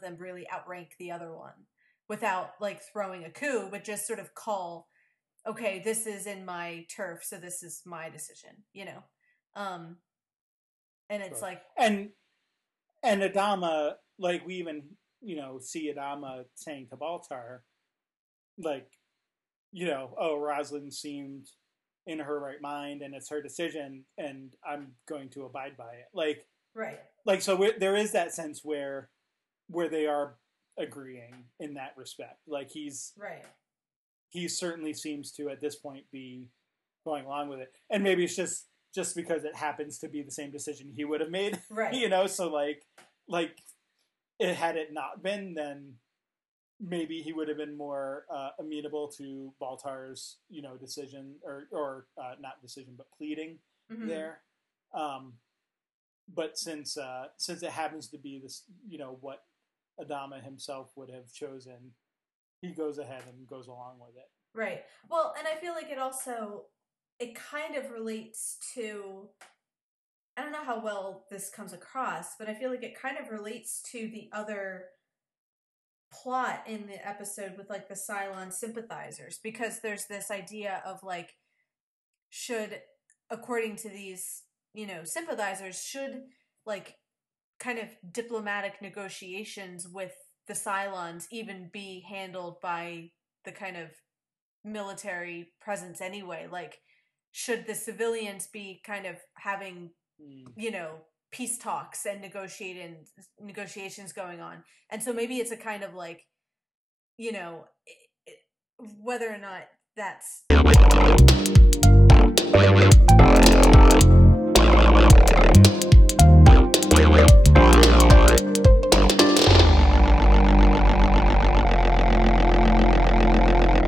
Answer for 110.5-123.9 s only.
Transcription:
Already playing: wobble bass D2, analog synth pad G3 C4 D4 A#4
110.64 wobble bass D2
110.74 wobble bass G1, analog synth pad F4, kick, closed hi-hat
110.91 closed hi-hat
111.01 cross-stick
111.18 fingered electric bass C2, closed hi-hat
111.28 snare, closed hi-hat
111.46 closed hi-hat
111.55 kick
111.73 closed hi-hat
111.83 fingered electric bass G1, synth pluck F5, closed hi-hat
112.10 wobble bass F1, tine electric piano A#3 D4 F4 A4, synth pluck G5, kick
112.38 snare, closed hi-hat
112.54 wobble bass G2, synth pluck D5
112.63 synth pluck D5
112.82 cross-stick
112.91 analog synth pad A3 D#4 C5, kick, closed hi-hat
113.08 fingered electric bass A1, synth pluck G5, closed hi-hat
113.19 wobble bass F1, tine electric piano C4 D#4 G4 A4, cross-stick
113.36 closed hi-hat
113.43 snare, closed hi-hat
113.46 closed hi-hat
113.52 closed hi-hat
113.63 closed hi-hat
113.73 tine electric piano C4 D#4 G4 A4, kick
113.91 closed hi-hat
114.01 fingered electric bass F1, closed hi-hat
114.55 wobble bass A1, snare, closed hi-hat
114.73 cross-stick
115.10 wobble bass D#1, analog synth pad G3, kick, closed hi-hat
115.28 closed hi-hat
115.37 cross-stick
115.55 fingered electric bass G2, closed hi-hat
115.65 snare, closed hi-hat
115.82 closed hi-hat
115.92 kick
116.09 closed hi-hat
116.19 fingered electric bass D#2, synth pluck F5, closed hi-hat
116.46 wobble bass C2, tine electric piano C4 F4 G4 A#4, synth pluck G5, kick
116.74 snare, closed hi-hat
116.83 closed hi-hat
116.91 wobble bass D#2, closed hi-hat
116.96 closed hi-hat
117.18 synth pluck D5, cross-stick
117.28 analog synth pad D4 A#4, synth pluck D5, kick, closed hi-hat
117.46 fingered electric bass D2, closed hi-hat
117.55 wobble bass A#1, tine electric piano D4 F4 G4 C5, cross-stick
117.73 closed hi-hat
117.83 snare, closed hi-hat
118.00 closed hi-hat
118.10 tine electric piano D4 F4 G4 C5, synth pluck D5, kick, snare
118.28 closed hi-hat
118.38 closed hi-hat
118.55 closed hi-hat
118.65 synth pluck C5, kick
118.83 synth pluck C5
118.92 wobble bass G1, snare, closed hi-hat
119.10 snare, closed hi-hat
119.19 tine electric piano D4 F4 G4 D5, snare
119.37 snare, closed hi-hat
119.39 snare
119.42 snare
119.44 wobble bass G1, snare
119.46 analog synth pad G3 D4 F4 A#4, snare, crash, sub drop
119.51 snare
119.55 snare
119.59 snare
121.64 wobble bass F1, analog synth pad A3 D#4 C5
123.81 wobble bass D#1, analog synth pad G3

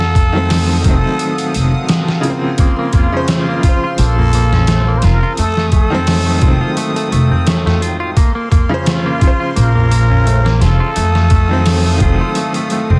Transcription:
Already playing: upright bass F2, muted trumpet A4, string section A4 F5 F#5 D#6
0.00 snare
0.15 kick, closed hi-hat
0.33 upright piano D#3 F#3 A3
0.37 upright piano C4
0.50 snare, open hi-hat
0.82 upright bass F1, upright piano D#3 F#3, kick, closed hi-hat
0.87 upright piano A3 C4, muted trumpet A4
1.19 closed hi-hat
1.38 closed hi-hat
1.54 upright bass F1, closed hi-hat
1.89 snare, closed hi-hat
2.08 snare
2.21 upright piano C#3 F3, closed hi-hat
2.27 upright piano A#3 C4
2.58 clean electric guitar A#3, string section C6, kick, closed hi-hat
2.79 clean electric guitar A#3
2.93 clean electric guitar A#3, muted trumpet F4, kick, closed hi-hat, tabla ge
3.12 upright piano C#3 F3, clean electric guitar C#4
3.17 upright piano C5
3.23 muted trumpet F#4
3.28 clean electric guitar A3, muted trumpet F4, snare, closed hi-hat, tabla na
3.48 clean electric guitar A#3
3.60 upright piano C#3 F3, kick, closed hi-hat
3.65 clean electric guitar F4
3.69 upright piano C5
3.84 clean electric guitar F4
3.98 upright bass A#1, clean electric guitar A#3, muted trumpet A4, closed hi-hat
4.17 clean electric guitar A#3, tabla ge
4.33 clean electric guitar A#3, closed hi-hat
4.52 clean electric guitar C#4, snare, tabla ge
4.67 clean electric guitar A3, snare, closed hi-hat, tabla na
4.88 clean electric guitar A#3
4.98 muted trumpet C5, closed hi-hat
5.03 upright bass F1, clean electric guitar F4, muted trumpet A#4, snare
5.23 clean electric guitar F4
5.37 upright bass F2, clean electric guitar A3, string section A4 D#6, muted trumpet A4, closed hi-hat
5.57 clean electric guitar A3, snare
5.72 clean electric guitar A3, muted trumpet A4, kick, closed hi-hat, tabla ge
5.90 upright piano D#3 F#3 A3, clean electric guitar C4
5.94 upright piano C4
6.07 clean electric guitar A3, snare, open hi-hat, tabla na
6.26 clean electric guitar A3
6.39 upright bass F1, upright piano D#3 F#3, clean electric guitar F4, kick, closed hi-hat
6.44 upright piano A3 C4
6.61 clean electric guitar F4
6.77 clean electric guitar A3, closed hi-hat
6.96 clean electric guitar A3, closed hi-hat
7.12 upright bass F1, clean electric guitar A3, closed hi-hat
7.31 clean electric guitar C4, tabla ge
7.47 clean electric guitar A3, snare, closed hi-hat, tabla na
7.66 clean electric guitar A3, snare, tabla ge
7.82 clean electric guitar F4, closed hi-hat
8.00 clean electric guitar F4
8.16 clean electric guitar A#3, string section F5 C6, kick, closed hi-hat
8.35 clean electric guitar A#3
8.52 clean electric guitar A#3, kick, closed hi-hat, tabla ge
8.69 upright piano C#3 F3, clean electric guitar C#4
8.74 upright piano C5
8.86 clean electric guitar A3, muted trumpet F4, snare, closed hi-hat, tabla na
9.06 clean electric guitar A#3
9.18 upright piano C#3 F3, clean electric guitar F4, kick, closed hi-hat
9.27 upright piano C5
9.40 clean electric guitar F4
9.56 upright bass A#1, clean electric guitar A#3, muted trumpet A#4, closed hi-hat
9.75 clean electric guitar A#3, tabla ge
9.91 clean electric guitar A#3, closed hi-hat
10.10 clean electric guitar C#4, tabla ge
10.26 clean electric guitar A3, closed hi-hat, tabla na
10.45 clean electric guitar A#3, snare
10.61 upright bass F1, clean electric guitar F4, muted trumpet A4, snare, closed hi-hat
10.80 clean electric guitar F4
10.95 upright bass F2, clean electric guitar A3, string section A4 F5 D#6, closed hi-hat
11.15 clean electric guitar A3, snare
11.30 clean electric guitar A3, kick, closed hi-hat, tabla ge
11.49 upright piano D#3 F#3 A3, clean electric guitar C4
11.53 upright piano C4
11.66 clean electric guitar A3, snare, open hi-hat, tabla na
11.86 clean electric guitar A3
11.98 upright bass F1, upright piano D#3 F#3, kick, closed hi-hat
12.02 upright piano A3, clean electric guitar F4, muted trumpet A4
12.06 upright piano C4
12.21 clean electric guitar F4
12.35 clean electric guitar A3, closed hi-hat
12.54 clean electric guitar A3, closed hi-hat
12.70 clean electric guitar A3, closed hi-hat
12.90 upright bass C2, clean electric guitar C4, tabla ge

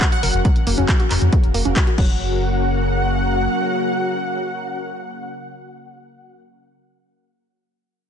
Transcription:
0.01 analog synth pad C#3 F#3 A#3 F#4, synth arpeggio sound F#4, kick, clap, closed hi-hat
0.12 synth arpeggio sound F#4, supersaw synth F#5, closed hi-hat
0.23 analog synth bass F#1, analog synth pad C#3 F#3 A#3 F#4, synth arpeggio sound A#4, open hi-hat
0.34 analog synth bass F#1, closed hi-hat
0.45 analog synth pad C#3 F#3 A#3 F#4, synth arpeggio sound F#3, kick, closed hi-hat
0.56 closed hi-hat
0.67 analog synth bass F#1, analog synth pad C#3 F#3 A#3 F#4, synth arpeggio sound A#3, open hi-hat
0.78 analog synth bass F#1, synth arpeggio sound C#4, closed hi-hat
0.89 analog synth pad C#3 F#3 A#3 F#4, synth arpeggio sound F#4, kick, clap, closed hi-hat
1.00 synth arpeggio sound F#4, closed hi-hat
1.11 analog synth bass F#1, analog synth pad C#3 F#3 A#3 F#4, synth arpeggio sound A#4, clap, open hi-hat
1.22 analog synth bass F#2, closed hi-hat
1.32 analog synth pad C#3 F#3 A#3 F#4, synth arpeggio sound F#3, kick, closed hi-hat
1.44 analog synth bass F#1, closed hi-hat
1.54 analog synth bass F#1, analog synth pad C#3 F#3 A#3 F#4, synth arpeggio sound A#3, open hi-hat
1.65 analog synth bass F#1, synth arpeggio sound C#4, closed hi-hat
1.76 analog synth pad C#3 F#3 A#3 F#4, synth arpeggio sound F#4, kick, clap, closed hi-hat
1.87 synth arpeggio sound F#4, closed hi-hat
1.98 analog synth bass F#1, analog synth pad C#3 F#3 A#3 F#4, synth arpeggio sound F#3, supersaw synth F#5, kick, crash

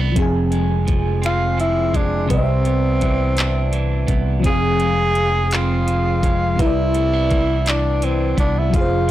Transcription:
Already playing: fingered electric bass C2, fm electric piano C3 E4 B4 D5, clean electric guitar C3 E3 D4
0.00 clean electric guitar B3
0.12 fm electric piano F3
0.16 fingered electric bass F1, clean electric guitar F2, fm electric piano C4 G#4, kick, closed hi-hat
0.22 fm electric piano G#5
0.52 clean electric guitar G#3, closed hi-hat
0.87 clean electric guitar F3, kick, closed hi-hat
1.22 clean electric guitar C4, tenor saxophone F4, closed hi-hat
1.26 finger snap
1.58 clean electric guitar F3, tenor saxophone E4, closed hi-hat
1.94 clean electric guitar G#3, tenor saxophone D4, kick, closed hi-hat
2.27 fm electric piano C3 B4, clean electric guitar C3, tenor saxophone C4, kick, closed hi-hat
2.31 fingered electric bass C2, fm electric piano D5
2.37 fm electric piano D#5
2.44 fm electric piano E5
2.65 clean electric guitar B3, closed hi-hat
3.01 clean electric guitar E3, kick, closed hi-hat
3.37 clean electric guitar D4, clap, closed hi-hat
3.73 clean electric guitar E3, closed hi-hat
4.07 fingered electric bass C2, clean electric guitar B3, kick, closed hi-hat
4.40 clean electric guitar F2, fm electric piano F3 C4
4.44 fingered electric bass F1, tenor saxophone G#4, fm electric piano G#4, kick, closed hi-hat
4.50 fm electric piano F5
4.80 clean electric guitar G#3, closed hi-hat
5.15 clean electric guitar F3, closed hi-hat
5.51 clean electric guitar C4, tenor saxophone F4, clap, closed hi-hat
5.87 clean electric guitar F3, closed hi-hat
6.23 clean electric guitar G#3, kick, closed hi-hat
6.56 fm electric piano C3 B4, clean electric guitar C3, kick, closed hi-hat
6.60 fingered electric bass C2, tenor saxophone E4, fm electric piano E4
6.66 fm electric piano D5
6.94 clean electric guitar A3, closed hi-hat
7.13 clean electric guitar B3
7.30 clean electric guitar E3, kick, closed hi-hat
7.66 clean electric guitar D4, tenor saxophone D4, clap, closed hi-hat
8.02 clean electric guitar E3, tenor saxophone C4, closed hi-hat
8.37 fingered electric bass C2, clean electric guitar B3, tenor saxophone D4, kick, closed hi-hat
8.58 tenor saxophone E4
8.70 clean electric guitar F2, fm electric piano F3 F4, kick, closed hi-hat
8.75 fingered electric bass F1, tenor saxophone F4, fm electric piano G#4
8.81 fm electric piano C5

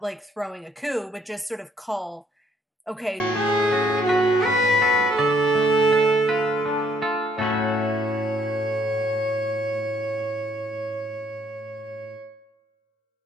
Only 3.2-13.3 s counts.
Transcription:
Already playing: clean electric guitar A2 C#5, cello F#4
3.35 clean electric guitar A3, cello G#4
3.71 clean electric guitar C#4 F#4
4.06 cello F#4, clean electric guitar F#4 B4
4.44 clean electric guitar C#4, cello B4
4.81 clean electric guitar F#4 A4
5.16 clean electric guitar D3 D5, cello A4
5.55 clean electric guitar A3
5.92 clean electric guitar D4 A4
6.29 clean electric guitar F4 B4
6.65 clean electric guitar D4
7.02 clean electric guitar F4 A4
7.38 clean electric guitar A2 A3 C#4 E4 F#4 A4, cello C#5

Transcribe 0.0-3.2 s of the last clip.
like throwing a coup but just sort of call okay